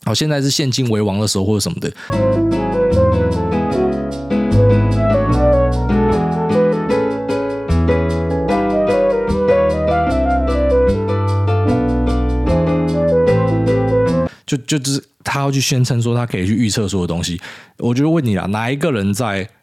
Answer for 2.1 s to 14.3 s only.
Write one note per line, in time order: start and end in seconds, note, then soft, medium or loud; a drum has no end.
2.11 2.88 G#1 medium
2.11 2.89 G#2 medium
2.11 2.38 F#3 medium
2.11 2.38 C4 medium
2.11 2.38 E4 medium
2.11 shaker medium
2.17 2.34 C5 medium
2.32 2.53 E4 medium
2.32 shaker soft
2.51 3.08 F#3 medium
2.51 3.08 C4 medium
2.51 3.09 E4 medium
2.51 shaker medium
2.57 2.73 G#4 medium
2.72 2.92 B4 medium
2.72 shaker soft
2.90 3.71 E2 medium
2.90 3.69 G#2 medium
2.90 shaker medium
2.96 3.13 C5 medium
3.12 3.48 F#3 medium
3.12 3.48 C4 medium
3.12 3.49 E4 medium
3.12 3.32 B4 medium
3.12 shaker soft
3.32 shaker medium
3.36 3.53 A4 medium
3.51 4.08 G#3 medium
3.51 4.08 B3 medium
3.51 4.08 E4 medium
3.51 3.72 G#4 medium
3.51 shaker soft
3.68 4.47 C#2 medium
3.68 4.48 C#3 medium
3.68 5.26 C#4 soft
3.68 5.27 G#4 soft
3.68 shaker medium
3.72 3.86 F#4 medium
3.72 5.28 B4 soft
3.72 5.29 E5 medium
3.92 shaker soft
4.12 shaker medium
4.30 4.67 G#3 medium
4.30 4.67 B3 medium
4.30 4.68 E4 medium
4.30 shaker soft
4.50 5.30 G#1 loud
4.50 5.28 G#2 medium
4.50 shaker medium
4.54 4.90 B4 medium
4.69 5.07 G#3 medium
4.69 5.07 B3 medium
4.69 5.07 E4 medium
4.69 shaker soft
4.91 5.12 E5 loud
4.91 shaker medium
5.10 5.87 A3 medium
5.10 5.87 D4 medium
5.10 5.87 F#4 medium
5.10 shaker soft
5.14 5.32 C#5 medium
5.28 6.06 B1 medium
5.28 6.08 B2 medium
5.28 6.07 D4 soft
5.28 6.08 A4 soft
5.32 6.10 B4 soft
5.32 5.53 D5 medium
5.32 6.11 F#5 medium
5.32 shaker medium
5.52 5.71 C#5 loud
5.52 shaker soft
5.72 5.93 A#4 medium
5.72 shaker medium
5.89 6.46 G#3 medium
5.89 6.47 D4 medium
5.89 6.47 F#4 medium
5.89 shaker soft
5.95 6.12 A4 loud
6.07 6.91 E2 medium
6.07 6.87 E3 medium
6.07 6.87 E4 soft
6.07 6.88 G#4 soft
6.12 6.89 D5 soft
6.12 6.90 F#5 medium
6.12 shaker medium
6.16 6.33 G#4 medium
6.31 6.52 A4 medium
6.31 shaker soft
6.49 6.86 G#3 medium
6.49 6.87 D4 medium
6.49 6.87 F#4 medium
6.49 shaker medium
6.55 6.72 B4 loud
6.72 7.09 A4 medium
6.72 shaker soft
6.86 7.67 A3 medium
6.86 8.25 C#4 soft
6.86 7.15 C#4 medium
6.86 7.16 G#4 medium
6.86 7.16 B4 medium
6.90 7.66 A1 medium
6.90 8.27 B4 soft
6.90 8.28 G#5 medium
6.90 shaker medium
7.11 shaker soft
7.28 7.86 C#4 medium
7.28 7.86 G#4 medium
7.28 7.86 B4 medium
7.28 shaker medium
7.50 shaker soft
7.68 8.49 E2 medium
7.68 8.47 E3 medium
7.68 shaker medium
7.88 8.47 C#4 medium
7.88 8.47 G#4 medium
7.88 8.47 B4 medium
7.88 shaker soft
8.10 shaker medium
8.28 8.49 C#4 soft
8.28 8.49 A4 soft
8.28 8.48 B4 soft
8.28 8.50 G#5 medium
8.28 shaker soft
8.46 9.25 G1 medium
8.46 9.26 G3 medium
8.46 10.04 D#4 medium
8.46 8.74 D#4 medium
8.46 8.74 F4 medium
8.46 10.05 G4 medium
8.46 8.75 B4 medium
8.50 10.06 B4 medium
8.50 10.07 F5 medium
8.50 shaker medium
8.70 8.90 D#5 medium
8.70 shaker soft
8.87 9.28 D#4 medium
8.87 9.28 F4 medium
8.87 9.28 B4 medium
8.87 shaker medium
8.93 9.11 C#5 medium
9.10 9.30 A#4 medium
9.10 shaker soft
9.27 10.04 D#2 loud
9.27 10.06 G3 medium
9.27 shaker medium
9.34 9.50 B4 medium
9.48 9.85 D#4 medium
9.48 9.85 F4 medium
9.48 9.85 B4 medium
9.48 9.69 C#5 loud
9.48 shaker soft
9.70 9.91 D#5 medium
9.70 shaker medium
9.87 10.45 E4 medium
9.87 10.45 B4 medium
9.87 10.45 D5 medium
9.87 shaker soft
9.91 10.09 F5 loud
10.05 10.85 C2 medium
10.05 10.85 C4 medium
10.05 11.63 D4 soft
10.05 11.64 B4 soft
10.10 11.66 E5 soft
10.10 10.23 E5 medium
10.10 shaker medium
10.26 10.37 F5 loud
10.30 shaker soft
10.41 10.51 E5 medium
10.47 11.04 E4 soft
10.47 11.04 B4 soft
10.47 11.05 D5 medium
10.47 shaker medium
10.55 10.71 D5 medium
10.70 10.89 B4 medium
10.70 shaker soft
10.87 11.64 G2 medium
10.87 11.65 G3 medium
10.87 shaker medium
10.94 11.67 A4 medium
11.08 11.45 E4 medium
11.08 11.45 B4 medium
11.08 11.45 D5 medium
11.08 shaker soft
11.28 shaker medium
11.47 12.04 F4 medium
11.47 12.04 A4 medium
11.47 12.05 D5 medium
11.47 shaker soft
11.65 12.44 B1 loud
11.65 12.45 B3 medium
11.65 12.42 D4 medium
11.65 12.46 A4 medium
11.65 shaker medium
11.69 12.47 B4 medium
11.69 12.47 F5 medium
11.89 shaker soft
12.06 12.45 F4 medium
12.06 12.46 A4 medium
12.06 12.46 D5 medium
12.06 shaker medium
12.29 shaker soft
12.44 13.25 E3 medium
12.44 13.24 D4 medium
12.44 12.64 D4 medium
12.44 13.25 G#4 medium
12.44 12.64 G#4 medium
12.44 12.64 C5 medium
12.48 13.24 E2 medium
12.48 13.26 C5 soft
12.48 13.27 E5 medium
12.48 shaker medium
12.66 13.24 D4 medium
12.66 13.24 G#4 medium
12.66 13.24 C5 medium
12.66 shaker soft
12.88 shaker medium
12.93 13.09 D5 medium
13.08 13.29 B4 medium
13.08 shaker soft
13.24 14.03 A1 medium
13.24 14.05 A3 soft
13.24 14.27 C4 medium
13.24 13.64 C4 medium
13.24 13.64 G4 medium
13.24 14.27 A4 soft
13.24 14.27 B4 soft
13.24 13.64 B4 medium
13.28 14.27 G5 medium
13.28 shaker medium
13.33 13.50 C5 medium
13.47 13.69 E4 medium
13.47 shaker soft
13.66 14.23 C4 medium
13.66 14.24 G4 soft
13.66 14.24 B4 medium
13.66 shaker medium
13.72 13.89 G4 medium
13.88 14.09 B4 medium
13.88 shaker soft
14.05 14.27 E2 medium
14.05 14.27 E3 medium
14.05 shaker medium
14.13 14.23 C5 medium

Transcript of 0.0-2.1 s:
好，现在是现金为王的时候，或者什么的，